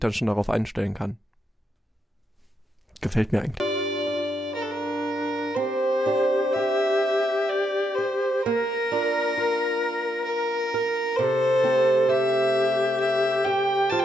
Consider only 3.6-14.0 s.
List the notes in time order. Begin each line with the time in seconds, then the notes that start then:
Already playing: G2 F4 G4 D5
3.60 D4
4.07 F4
4.55 D4 A#4
4.62 A4
4.71 A#4
5.55 C4 G4 C5
6.06 D4 G4 C5
6.53 G4 E5
7.49 D5
7.95 C5
8.42 A#3 A#4
8.92 D4 F4 A#4
9.37 F4
10.24 A#4
10.74 A#4
11.16 C3 A4 C5
11.63 A3 C4 G4
12.09 A3 G4 E5
12.99 E5
13.45 G4 G5
13.90 F3 F4 A5
13.99 G5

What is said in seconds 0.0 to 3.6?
dann schon darauf einstellen kann. Gefällt mir eigentlich.